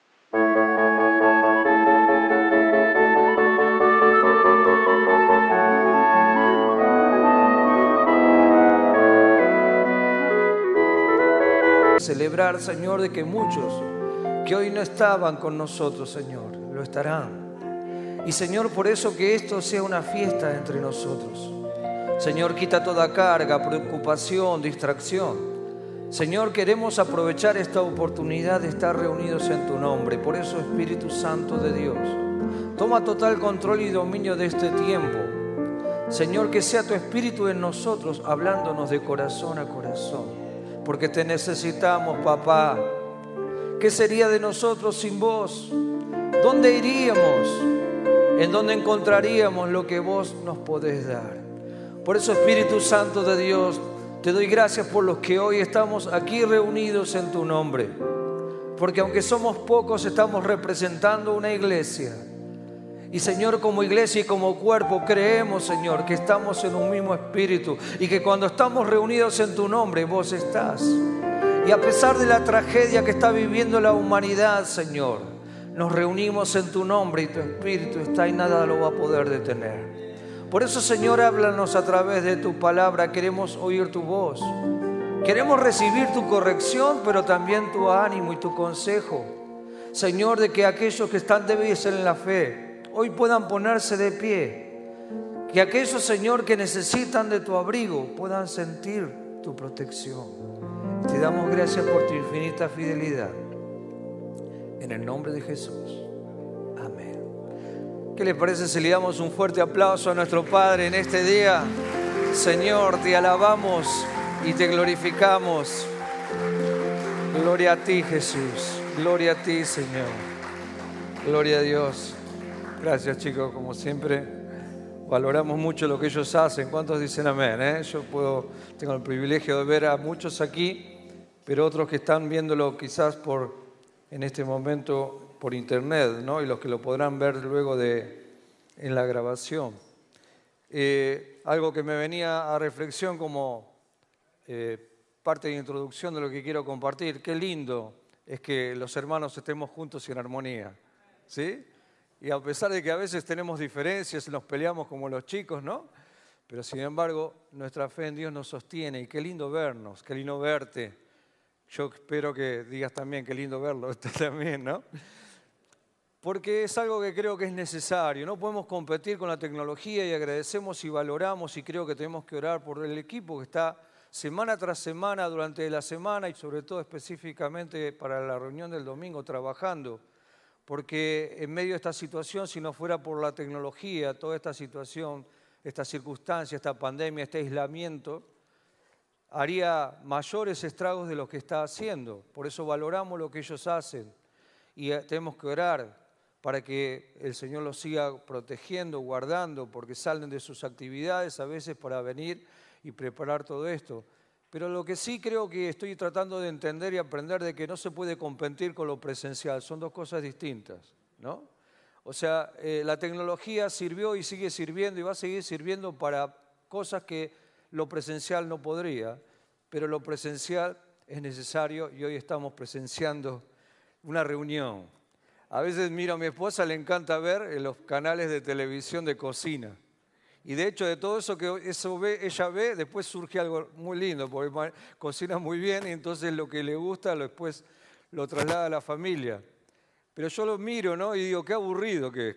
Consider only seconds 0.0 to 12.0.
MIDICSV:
0, 0, Header, 1, 6, 480
1, 0, Start_track
1, 0, Key_signature, 3, "major"
1, 0, Tempo, 434468
1, 375, Time_signature, 3, 2, 24, 8
1, 3248, Tempo, 426439
1, 6125, Key_signature, 4, "major"
1, 9008, Tempo, 447427
1, 11888, Tempo, 434153
1, 13260, End_track
2, 0, Start_track
2, 0, Title_t, "Flute"
2, 0, Program_c, 0, 73
2, 370, Note_on_c, 0, 76, 51
2, 741, Note_on_c, 0, 78, 45
2, 758, Note_off_c, 0, 76, 0
2, 850, Note_on_c, 0, 80, 58
2, 867, Note_off_c, 0, 78, 0
2, 1325, Note_off_c, 0, 80, 0
2, 1332, Note_on_c, 0, 81, 56
2, 1690, Note_off_c, 0, 81, 0
2, 1701, Note_on_c, 0, 83, 51
2, 1818, Note_off_c, 0, 83, 0
2, 1823, Note_on_c, 0, 81, 53
2, 2291, Note_on_c, 0, 80, 59
2, 2308, Note_off_c, 0, 81, 0
2, 2540, Note_on_c, 0, 78, 52
2, 2557, Note_off_c, 0, 80, 0
2, 2775, Note_on_c, 0, 76, 56
2, 2791, Note_off_c, 0, 78, 0
2, 3244, Note_off_c, 0, 76, 0
2, 3251, Note_on_c, 0, 81, 54
2, 3625, Note_on_c, 0, 83, 49
2, 3642, Note_off_c, 0, 81, 0
2, 3743, Note_on_c, 0, 85, 65
2, 3760, Note_off_c, 0, 83, 0
2, 4204, Note_off_c, 0, 85, 0
2, 4210, Note_on_c, 0, 86, 67
2, 4563, Note_off_c, 0, 86, 0
2, 4575, Note_on_c, 0, 88, 55
2, 4692, Note_on_c, 0, 86, 65
2, 4709, Note_off_c, 0, 88, 0
2, 5172, Note_on_c, 0, 85, 70
2, 5189, Note_off_c, 0, 86, 0
2, 5409, Note_on_c, 0, 83, 62
2, 5426, Note_off_c, 0, 85, 0
2, 5647, Note_off_c, 0, 83, 0
2, 5660, Note_on_c, 0, 81, 71
2, 6131, Note_on_c, 0, 78, 67
2, 6148, Note_off_c, 0, 81, 0
2, 6487, Note_off_c, 0, 78, 0
2, 6510, Note_on_c, 0, 80, 61
2, 6616, Note_on_c, 0, 81, 72
2, 6632, Note_off_c, 0, 80, 0
2, 7092, Note_on_c, 0, 83, 76
2, 7109, Note_off_c, 0, 81, 0
2, 7448, Note_off_c, 0, 83, 0
2, 7454, Note_on_c, 0, 85, 66
2, 7506, Note_off_c, 0, 85, 0
2, 7577, Note_on_c, 0, 78, 67
2, 7927, Note_off_c, 0, 78, 0
2, 7944, Note_on_c, 0, 80, 65
2, 7994, Note_off_c, 0, 80, 0
2, 8061, Note_on_c, 0, 81, 75
2, 8325, Note_off_c, 0, 81, 0
2, 8541, Note_on_c, 0, 85, 78
2, 8904, Note_on_c, 0, 87, 58
2, 8921, Note_off_c, 0, 85, 0
2, 8998, Note_off_c, 0, 87, 0
2, 9005, Note_on_c, 0, 83, 74
2, 9070, Note_off_c, 0, 83, 0
2, 9239, Note_on_c, 0, 80, 61
2, 9473, Note_off_c, 0, 80, 0
2, 9483, Note_on_c, 0, 78, 71
2, 9830, Note_off_c, 0, 78, 0
2, 9839, Note_on_c, 0, 76, 54
2, 9954, Note_off_c, 0, 76, 0
2, 9961, Note_on_c, 0, 75, 58
2, 10312, Note_off_c, 0, 75, 0
2, 10317, Note_on_c, 0, 73, 55
2, 10438, Note_on_c, 0, 76, 66
2, 10454, Note_off_c, 0, 73, 0
2, 10931, Note_on_c, 0, 75, 54
2, 10948, Note_off_c, 0, 76, 0
2, 11651, Note_off_c, 0, 75, 0
2, 12367, Note_on_c, 0, 76, 45
2, 12850, Note_on_c, 0, 80, 46
2, 12867, Note_off_c, 0, 76, 0
2, 13260, Note_off_c, 0, 80, 0
2, 13260, End_track
3, 0, Start_track
3, 0, Title_t, "Oboe"
3, 0, Program_c, 1, 68
3, 376, Note_on_c, 1, 73, 41
3, 611, Note_off_c, 1, 73, 0
3, 618, Note_on_c, 1, 73, 36
3, 854, Note_off_c, 1, 73, 0
3, 861, Note_on_c, 1, 73, 35
3, 1091, Note_off_c, 1, 73, 0
3, 1097, Note_on_c, 1, 73, 36
3, 1333, Note_off_c, 1, 73, 0
3, 1340, Note_on_c, 1, 73, 40
3, 1568, Note_off_c, 1, 73, 0
3, 1574, Note_on_c, 1, 73, 35
3, 1813, Note_off_c, 1, 73, 0
3, 1818, Note_on_c, 1, 69, 40
3, 2042, Note_off_c, 1, 69, 0
3, 2048, Note_on_c, 1, 69, 35
3, 2276, Note_off_c, 1, 69, 0
3, 2283, Note_on_c, 1, 69, 37
3, 2523, Note_off_c, 1, 69, 0
3, 2529, Note_on_c, 1, 69, 37
3, 2765, Note_off_c, 1, 69, 0
3, 2772, Note_on_c, 1, 69, 39
3, 3003, Note_off_c, 1, 69, 0
3, 3009, Note_on_c, 1, 69, 37
3, 3243, Note_off_c, 1, 69, 0
3, 3254, Note_on_c, 1, 69, 41
3, 3489, Note_off_c, 1, 69, 0
3, 3494, Note_on_c, 1, 69, 38
3, 3717, Note_off_c, 1, 69, 0
3, 3723, Note_on_c, 1, 69, 37
3, 3961, Note_off_c, 1, 69, 0
3, 3973, Note_on_c, 1, 69, 35
3, 4206, Note_off_c, 1, 69, 0
3, 4214, Note_on_c, 1, 69, 39
3, 4447, Note_off_c, 1, 69, 0
3, 4453, Note_on_c, 1, 69, 42
3, 4688, Note_off_c, 1, 69, 0
3, 4696, Note_on_c, 1, 69, 47
3, 4929, Note_off_c, 1, 69, 0
3, 4944, Note_on_c, 1, 69, 40
3, 5172, Note_off_c, 1, 69, 0
3, 5179, Note_on_c, 1, 69, 42
3, 5408, Note_off_c, 1, 69, 0
3, 5415, Note_on_c, 1, 69, 40
3, 5642, Note_off_c, 1, 69, 0
3, 5649, Note_on_c, 1, 69, 46
3, 5882, Note_off_c, 1, 69, 0
3, 5897, Note_on_c, 1, 69, 42
3, 6121, Note_off_c, 1, 69, 0
3, 6128, Note_on_c, 1, 73, 47
3, 7377, Note_off_c, 1, 73, 0
3, 7568, Note_on_c, 1, 75, 53
3, 8981, Note_off_c, 1, 75, 0
3, 9011, Note_on_c, 1, 76, 48
3, 9479, Note_on_c, 1, 75, 47
3, 9495, Note_off_c, 1, 76, 0
3, 9946, Note_off_c, 1, 75, 0
3, 9952, Note_on_c, 1, 73, 47
3, 10435, Note_on_c, 1, 71, 45
3, 10451, Note_off_c, 1, 73, 0
3, 10927, Note_off_c, 1, 71, 0
3, 10932, Note_on_c, 1, 71, 42
3, 11637, Note_off_c, 1, 71, 0
3, 11894, Note_on_c, 1, 83, 38
3, 12126, Note_off_c, 1, 83, 0
3, 12133, Note_on_c, 1, 83, 35
3, 12366, Note_off_c, 1, 83, 0
3, 12373, Note_on_c, 1, 83, 33
3, 12609, Note_off_c, 1, 83, 0
3, 12623, Note_on_c, 1, 83, 33
3, 12852, Note_off_c, 1, 83, 0
3, 12857, Note_on_c, 1, 83, 36
3, 13087, Note_off_c, 1, 83, 0
3, 13098, Note_on_c, 1, 83, 36
3, 13260, Note_off_c, 1, 83, 0
3, 13260, End_track
4, 0, Start_track
4, 0, Title_t, "Clarinet"
4, 0, Program_c, 2, 71
4, 365, Note_on_c, 2, 64, 43
4, 594, Note_off_c, 2, 64, 0
4, 601, Note_on_c, 2, 64, 35
4, 845, Note_off_c, 2, 64, 0
4, 852, Note_on_c, 2, 64, 36
4, 1085, Note_off_c, 2, 64, 0
4, 1092, Note_on_c, 2, 64, 34
4, 1330, Note_off_c, 2, 64, 0
4, 1337, Note_on_c, 2, 64, 39
4, 1575, Note_off_c, 2, 64, 0
4, 1589, Note_on_c, 2, 64, 35
4, 1815, Note_off_c, 2, 64, 0
4, 1821, Note_on_c, 2, 64, 42
4, 2055, Note_off_c, 2, 64, 0
4, 2064, Note_on_c, 2, 64, 35
4, 2286, Note_off_c, 2, 64, 0
4, 2293, Note_on_c, 2, 64, 39
4, 2528, Note_off_c, 2, 64, 0
4, 2542, Note_on_c, 2, 64, 39
4, 2757, Note_off_c, 2, 64, 0
4, 2764, Note_on_c, 2, 64, 39
4, 3001, Note_off_c, 2, 64, 0
4, 3008, Note_on_c, 2, 64, 39
4, 3243, Note_off_c, 2, 64, 0
4, 3248, Note_on_c, 2, 66, 43
4, 3486, Note_off_c, 2, 66, 0
4, 3492, Note_on_c, 2, 66, 39
4, 3727, Note_off_c, 2, 66, 0
4, 3738, Note_on_c, 2, 66, 39
4, 3969, Note_off_c, 2, 66, 0
4, 3981, Note_on_c, 2, 66, 40
4, 4210, Note_off_c, 2, 66, 0
4, 4216, Note_on_c, 2, 66, 44
4, 4443, Note_off_c, 2, 66, 0
4, 4450, Note_on_c, 2, 66, 39
4, 4677, Note_off_c, 2, 66, 0
4, 4683, Note_on_c, 2, 66, 46
4, 4912, Note_off_c, 2, 66, 0
4, 4918, Note_on_c, 2, 66, 40
4, 5158, Note_off_c, 2, 66, 0
4, 5166, Note_on_c, 2, 66, 45
4, 5401, Note_off_c, 2, 66, 0
4, 5407, Note_on_c, 2, 66, 43
4, 5641, Note_off_c, 2, 66, 0
4, 5655, Note_on_c, 2, 66, 47
4, 5885, Note_off_c, 2, 66, 0
4, 5891, Note_on_c, 2, 66, 43
4, 6123, Note_off_c, 2, 66, 0
4, 6130, Note_on_c, 2, 54, 49
4, 6255, Note_on_c, 2, 57, 43
4, 6272, Note_off_c, 2, 54, 0
4, 6362, Note_on_c, 2, 61, 45
4, 6379, Note_off_c, 2, 57, 0
4, 6484, Note_on_c, 2, 66, 45
4, 6501, Note_off_c, 2, 61, 0
4, 6609, Note_on_c, 2, 61, 48
4, 6626, Note_off_c, 2, 66, 0
4, 6722, Note_on_c, 2, 57, 44
4, 6739, Note_off_c, 2, 61, 0
4, 6841, Note_on_c, 2, 54, 47
4, 6858, Note_off_c, 2, 57, 0
4, 6965, Note_on_c, 2, 57, 46
4, 6982, Note_off_c, 2, 54, 0
4, 7086, Note_on_c, 2, 61, 50
4, 7103, Note_off_c, 2, 57, 0
4, 7208, Note_on_c, 2, 66, 48
4, 7225, Note_off_c, 2, 61, 0
4, 7322, Note_on_c, 2, 61, 50
4, 7339, Note_off_c, 2, 66, 0
4, 7456, Note_on_c, 2, 57, 43
4, 7473, Note_off_c, 2, 61, 0
4, 7571, Note_off_c, 2, 57, 0
4, 7576, Note_on_c, 2, 57, 52
4, 7708, Note_on_c, 2, 59, 46
4, 7725, Note_off_c, 2, 57, 0
4, 7822, Note_on_c, 2, 63, 46
4, 7839, Note_off_c, 2, 59, 0
4, 7951, Note_on_c, 2, 66, 47
4, 7968, Note_off_c, 2, 63, 0
4, 8070, Note_on_c, 2, 63, 53
4, 8087, Note_off_c, 2, 66, 0
4, 8190, Note_on_c, 2, 59, 47
4, 8207, Note_off_c, 2, 63, 0
4, 8308, Note_on_c, 2, 57, 49
4, 8324, Note_off_c, 2, 59, 0
4, 8427, Note_on_c, 2, 59, 49
4, 8444, Note_off_c, 2, 57, 0
4, 8545, Note_on_c, 2, 63, 50
4, 8562, Note_off_c, 2, 59, 0
4, 8666, Note_on_c, 2, 66, 47
4, 8683, Note_off_c, 2, 63, 0
4, 8787, Note_on_c, 2, 63, 51
4, 8804, Note_off_c, 2, 66, 0
4, 8907, Note_on_c, 2, 59, 44
4, 8924, Note_off_c, 2, 63, 0
4, 9012, Note_off_c, 2, 59, 0
4, 9019, Note_on_c, 2, 64, 53
4, 9782, Note_off_c, 2, 64, 0
4, 9964, Note_on_c, 2, 64, 49
4, 10441, Note_on_c, 2, 59, 42
4, 10457, Note_off_c, 2, 64, 0
4, 10923, Note_off_c, 2, 59, 0
4, 10930, Note_on_c, 2, 59, 48
4, 11301, Note_on_c, 2, 61, 45
4, 11317, Note_off_c, 2, 59, 0
4, 11404, Note_off_c, 2, 61, 0
4, 11410, Note_on_c, 2, 68, 62
4, 11777, Note_on_c, 2, 66, 47
4, 11793, Note_off_c, 2, 68, 0
4, 11891, Note_on_c, 2, 68, 54
4, 11908, Note_off_c, 2, 66, 0
4, 12253, Note_off_c, 2, 68, 0
4, 12258, Note_on_c, 2, 69, 47
4, 12379, Note_on_c, 2, 71, 54
4, 12395, Note_off_c, 2, 69, 0
4, 12604, Note_off_c, 2, 71, 0
4, 12611, Note_on_c, 2, 73, 51
4, 12854, Note_on_c, 2, 71, 57
4, 12870, Note_off_c, 2, 73, 0
4, 13087, Note_on_c, 2, 69, 52
4, 13103, Note_off_c, 2, 71, 0
4, 13260, Note_off_c, 2, 69, 0
4, 13260, End_track
5, 0, Start_track
5, 0, Title_t, "French horn"
5, 0, Program_c, 3, 60
5, 372, Note_on_c, 3, 57, 41
5, 599, Note_off_c, 3, 57, 0
5, 605, Note_on_c, 3, 57, 39
5, 847, Note_off_c, 3, 57, 0
5, 858, Note_on_c, 3, 57, 39
5, 1093, Note_off_c, 3, 57, 0
5, 1103, Note_on_c, 3, 57, 33
5, 1332, Note_off_c, 3, 57, 0
5, 1339, Note_on_c, 3, 57, 36
5, 1576, Note_off_c, 3, 57, 0
5, 1583, Note_on_c, 3, 57, 36
5, 1817, Note_off_c, 3, 57, 0
5, 1826, Note_on_c, 3, 57, 40
5, 2051, Note_off_c, 3, 57, 0
5, 2058, Note_on_c, 3, 57, 39
5, 2292, Note_off_c, 3, 57, 0
5, 2296, Note_on_c, 3, 57, 41
5, 2530, Note_off_c, 3, 57, 0
5, 2538, Note_on_c, 3, 57, 34
5, 2765, Note_off_c, 3, 57, 0
5, 2772, Note_on_c, 3, 57, 37
5, 2997, Note_off_c, 3, 57, 0
5, 3004, Note_on_c, 3, 57, 39
5, 3240, Note_off_c, 3, 57, 0
5, 3247, Note_on_c, 3, 57, 41
5, 3485, Note_off_c, 3, 57, 0
5, 3491, Note_on_c, 3, 57, 37
5, 3727, Note_off_c, 3, 57, 0
5, 3736, Note_on_c, 3, 57, 38
5, 3968, Note_off_c, 3, 57, 0
5, 3975, Note_on_c, 3, 57, 37
5, 4207, Note_off_c, 3, 57, 0
5, 4216, Note_on_c, 3, 57, 42
5, 4448, Note_off_c, 3, 57, 0
5, 4456, Note_on_c, 3, 57, 42
5, 4689, Note_off_c, 3, 57, 0
5, 4695, Note_on_c, 3, 57, 45
5, 4921, Note_off_c, 3, 57, 0
5, 4928, Note_on_c, 3, 57, 42
5, 5163, Note_off_c, 3, 57, 0
5, 5174, Note_on_c, 3, 57, 45
5, 5405, Note_off_c, 3, 57, 0
5, 5413, Note_on_c, 3, 57, 40
5, 5639, Note_off_c, 3, 57, 0
5, 5646, Note_on_c, 3, 57, 43
5, 5881, Note_off_c, 3, 57, 0
5, 5895, Note_on_c, 3, 57, 42
5, 6125, Note_off_c, 3, 57, 0
5, 6137, Note_on_c, 3, 57, 49
5, 7525, Note_off_c, 3, 57, 0
5, 7573, Note_on_c, 3, 59, 54
5, 8819, Note_off_c, 3, 59, 0
5, 9010, Note_on_c, 3, 59, 52
5, 9959, Note_on_c, 3, 57, 46
5, 9975, Note_off_c, 3, 59, 0
5, 10429, Note_off_c, 3, 57, 0
5, 10436, Note_on_c, 3, 54, 47
5, 10917, Note_off_c, 3, 54, 0
5, 10930, Note_on_c, 3, 54, 46
5, 11636, Note_off_c, 3, 54, 0
5, 11891, Note_on_c, 3, 64, 38
5, 12128, Note_off_c, 3, 64, 0
5, 12136, Note_on_c, 3, 64, 34
5, 12371, Note_off_c, 3, 64, 0
5, 12378, Note_on_c, 3, 64, 38
5, 12605, Note_off_c, 3, 64, 0
5, 12611, Note_on_c, 3, 64, 33
5, 12847, Note_off_c, 3, 64, 0
5, 12856, Note_on_c, 3, 64, 38
5, 13084, Note_off_c, 3, 64, 0
5, 13090, Note_on_c, 3, 64, 38
5, 13260, Note_off_c, 3, 64, 0
5, 13260, End_track
6, 0, Start_track
6, 0, Title_t, "Bassoon"
6, 0, Program_c, 4, 70
6, 363, Note_on_c, 4, 45, 41
6, 475, Note_off_c, 4, 45, 0
6, 601, Note_on_c, 4, 45, 39
6, 713, Note_off_c, 4, 45, 0
6, 845, Note_on_c, 4, 45, 41
6, 956, Note_off_c, 4, 45, 0
6, 1076, Note_on_c, 4, 45, 37
6, 1189, Note_off_c, 4, 45, 0
6, 1325, Note_on_c, 4, 45, 41
6, 1437, Note_off_c, 4, 45, 0
6, 1572, Note_on_c, 4, 45, 40
6, 1682, Note_off_c, 4, 45, 0
6, 1819, Note_on_c, 4, 49, 43
6, 1927, Note_off_c, 4, 49, 0
6, 2057, Note_on_c, 4, 49, 41
6, 2165, Note_off_c, 4, 49, 0
6, 2296, Note_on_c, 4, 49, 41
6, 2403, Note_off_c, 4, 49, 0
6, 2538, Note_on_c, 4, 49, 41
6, 2644, Note_off_c, 4, 49, 0
6, 2776, Note_on_c, 4, 49, 42
6, 2882, Note_off_c, 4, 49, 0
6, 3008, Note_on_c, 4, 49, 44
6, 3116, Note_off_c, 4, 49, 0
6, 3257, Note_on_c, 4, 50, 43
6, 3364, Note_off_c, 4, 50, 0
6, 3490, Note_on_c, 4, 50, 46
6, 3598, Note_off_c, 4, 50, 0
6, 3732, Note_on_c, 4, 50, 45
6, 3839, Note_off_c, 4, 50, 0
6, 3968, Note_on_c, 4, 50, 42
6, 4076, Note_off_c, 4, 50, 0
6, 4211, Note_on_c, 4, 50, 46
6, 4319, Note_off_c, 4, 50, 0
6, 4455, Note_on_c, 4, 50, 44
6, 4562, Note_off_c, 4, 50, 0
6, 4692, Note_on_c, 4, 42, 48
6, 4800, Note_off_c, 4, 42, 0
6, 4939, Note_on_c, 4, 42, 49
6, 5044, Note_off_c, 4, 42, 0
6, 5174, Note_on_c, 4, 42, 49
6, 5280, Note_off_c, 4, 42, 0
6, 5407, Note_on_c, 4, 42, 45
6, 5515, Note_off_c, 4, 42, 0
6, 5637, Note_on_c, 4, 42, 50
6, 5747, Note_off_c, 4, 42, 0
6, 5883, Note_on_c, 4, 42, 49
6, 5991, Note_off_c, 4, 42, 0
6, 6124, Note_on_c, 4, 45, 50
6, 8962, Note_off_c, 4, 45, 0
6, 9014, Note_on_c, 4, 44, 55
6, 9963, Note_on_c, 4, 45, 48
6, 9979, Note_off_c, 4, 44, 0
6, 10443, Note_on_c, 4, 47, 45
6, 10459, Note_off_c, 4, 45, 0
6, 11652, Note_off_c, 4, 47, 0
6, 11895, Note_on_c, 4, 40, 40
6, 12319, Note_off_c, 4, 40, 0
6, 12371, Note_on_c, 4, 40, 42
6, 12795, Note_off_c, 4, 40, 0
6, 12853, Note_on_c, 4, 40, 46
6, 13260, Note_off_c, 4, 40, 0
6, 13260, End_track
0, 0, End_of_file